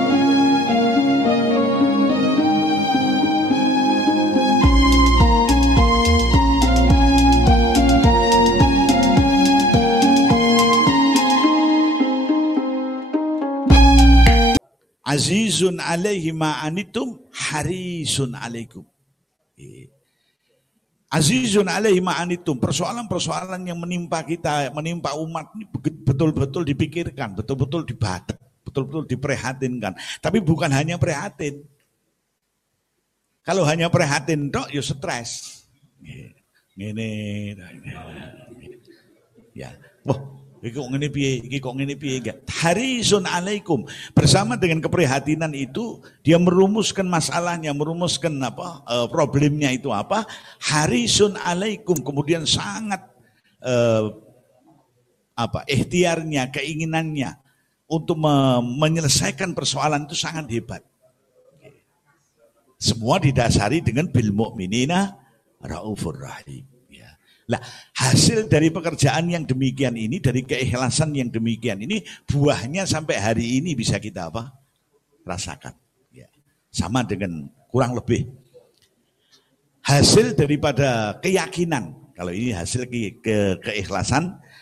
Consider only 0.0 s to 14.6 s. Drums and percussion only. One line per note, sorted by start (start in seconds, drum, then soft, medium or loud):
4.64 kick medium
4.64 closed hi-hat soft
4.92 closed hi-hat medium
5.06 closed hi-hat soft
5.20 kick medium
5.20 closed hi-hat soft
5.49 closed hi-hat medium
5.63 closed hi-hat soft
5.77 kick medium
5.77 closed hi-hat soft
6.05 closed hi-hat medium
6.19 closed hi-hat soft
6.34 kick loud
6.34 closed hi-hat soft
6.62 closed hi-hat medium
6.76 closed hi-hat soft
6.90 kick loud
6.90 closed hi-hat soft
7.18 closed hi-hat medium
7.32 closed hi-hat soft
7.47 kick medium
7.47 closed hi-hat soft
7.75 closed hi-hat medium
7.89 closed hi-hat soft
8.04 kick loud
8.04 closed hi-hat soft
8.32 closed hi-hat medium
8.46 closed hi-hat soft
8.60 kick loud
8.60 closed hi-hat soft
8.89 closed hi-hat medium
9.03 closed hi-hat soft
9.17 kick loud
9.17 closed hi-hat soft
9.45 closed hi-hat medium
9.60 closed hi-hat soft
9.74 kick loud
9.74 closed hi-hat soft
10.02 closed hi-hat medium
10.16 closed hi-hat soft
10.30 kick loud
10.30 closed hi-hat soft
10.59 closed hi-hat medium
10.73 closed hi-hat soft
10.87 kick loud
10.87 closed hi-hat soft
11.16 closed hi-hat medium
11.30 closed hi-hat soft
13.70 kick loud
13.99 closed hi-hat medium
14.27 finger snap loud
14.27 kick loud